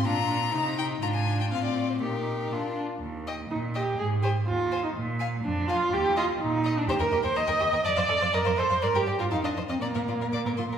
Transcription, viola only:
\new Staff \with { instrumentName = "Viola" } { \time 2/4 \key ees \major \tempo 4 = 124 d'8 d'8 ees'8 ees'8 | d'4 c'4 | ees'4 d'8 r8 | r4 ees'8 g'8 |
aes'8 g'8 f'8. ees'16 | r4 d'8 f'8 | g'8 f'8 ees'8. d'16 | \key bes \major g'16 bes'8 c''16 ees''4 |
d''4 bes'8 c''8 | bes'16 g'8 f'16 ees'16 d'8 c'16 | bes4. r8 | }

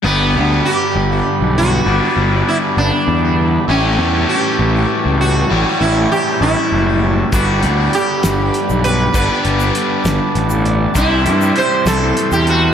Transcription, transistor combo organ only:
<<
  \new Staff \with { instrumentName = "Transistor combo organ" } { \time 6/8 \key g \lydian \tempo 4. = 66 << { b''2.~ | b''2. | a''2.~ | a''2. |
b''2. | a''2. | c'''2. | } \\ { <b' d''>2.~ | <b' d''>2. | <cis'' e''>2.~ | <cis'' e''>2. |
<b' d''>2.~ | <b' d''>2. | <c'' e''>2. | } >> }
  \new Staff \with { instrumentName = "Transistor combo organ" } { \clef bass \time 6/8 \key g \lydian g2.~ | g2.~ | g2.~ | g2. |
g2.~ | g2.~ | g2. | }
>>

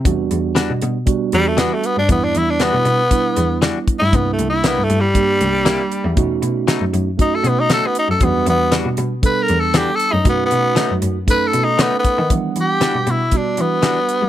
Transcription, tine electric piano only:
\new Staff \with { instrumentName = "Tine electric piano" } { \time 4/4 \key e \dorian \tempo 4 = 118 <g b d' fis'>2 <g b d' fis'>2 | <g b d' e'>2 <g b d' e'>2 | <g bes d' e'>2 <g bes d' g'>2 | <a cis' dis' fis'>2 <a cis' dis' fis'>2 |
<g b d' fis'>2 <g b d' a'>2 | <a cis' dis' fis'>2 <a cis' dis' a'>2 | <g b d' fis''>2 <g b d' fis'>2 | }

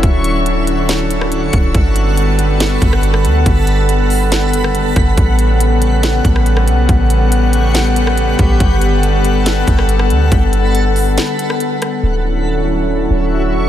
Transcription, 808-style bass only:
\new Staff \with { instrumentName = "808-style bass" } { \clef bass \time 4/4 \key g \lydian \tempo 4 = 140 d,,2.~ d,,8 d,,8 | g,,2~ g,,8 g,,4 d,8 | g,,2~ g,,8 fis,,4 g,,8 | a,,2~ a,,8 a,,4 b,,8 |
a,,2.~ a,,8 a,,8 | g,,2~ g,,8 g,,4 d,8 | g,,2 r2 | d,,2~ d,,8 d,,4 e,,8 | }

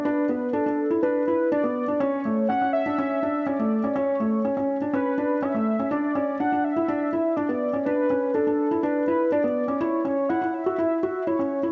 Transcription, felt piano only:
\new Staff \with { instrumentName = "Felt piano" } { \time 4/4 \key a \mixolydian \tempo 4 = 123 d'8 b8 d'16 d'8 e'16 d'8 e'8 d'16 b8 d'16 | cis'8 a8 cis'16 cis'8 d'16 cis'8 d'8 cis'16 a8 cis'16 | cis'8 a8 cis'16 cis'8 d'16 cis'8 d'8 cis'16 a8 cis'16 | d'8 cis'8 d'16 d'8 e'16 d'8 e'8 d'16 b8 cis'16 |
d'8 cis'8 d'16 d'8 e'16 d'8 e'8 d'16 b8 cis'16 | e'8 cis'8 e'16 e'8 fis'16 e'8 fis'8 e'16 cis'8 e'16 | }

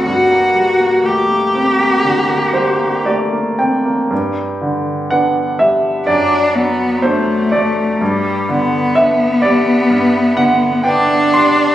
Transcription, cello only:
\new Staff \with { instrumentName = "Cello" } { \time 4/4 \key g \minor \tempo 4 = 62 fis'4 g'2 r4 | \key g \major r2 d'8 b8 a4 | g8 b2~ b8 d'4 | }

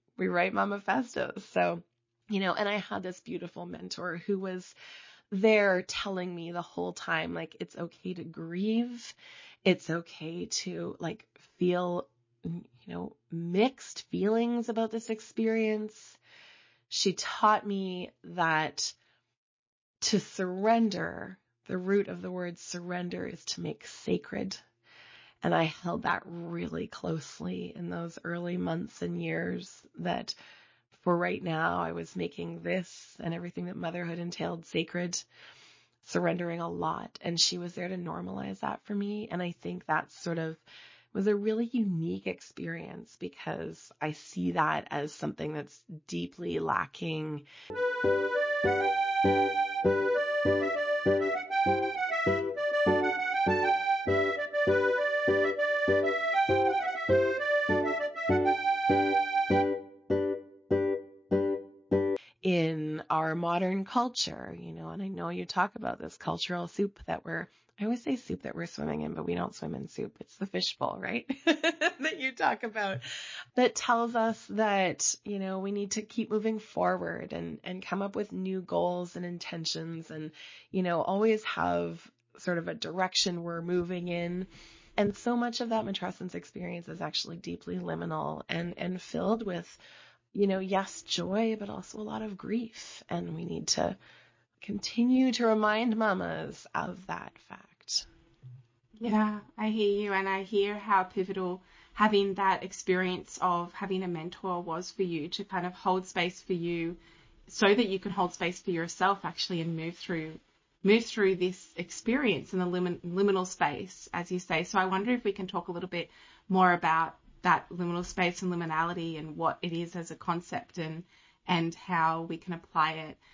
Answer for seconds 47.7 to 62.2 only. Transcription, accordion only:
\new Staff \with { instrumentName = "Accordion" } { \time 4/4 \key g \major \tempo 4 = 199 b'2 d''4 fis''8 g''8~ | g''2. b'4 | d''4. e''8 d''4. e''8 | fis''8 g''4 g''8 fis''8 e''4 r8 |
d''8 d''4 fis''8 fis''8 g''8 a''8 g''8~ | g''4 e''4 d''8 d''8 b'4 | d''4. e''8 d''4. e''8~ | e''8 g''4 g''32 fis''32 g''16 fis''32 e''32 fis''16 e''8 c''4 |
d''4. e''8 d''8 e''8 fis''8 g''8~ | g''2.~ g''8 r8 | r1 | r1 | }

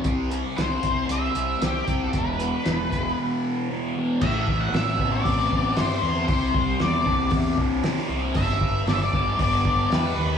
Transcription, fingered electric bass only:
\new Staff \with { instrumentName = "Fingered electric bass" } { \clef bass \time 4/4 \key a \minor \tempo 4 = 116 c,4 c,8 c,8 c,8 c,8 c,8 c,8 | e,,4 e,,8 e,,8 r2 | a,,4 a,,8 a,,8 a,,4 g,8 e,8 | c,8 c,8 e,8 c,8 e,8 c,8 c8 c,8 |
g,,4 g,,8 g,,8 g,,4 e,8 dis,8 | }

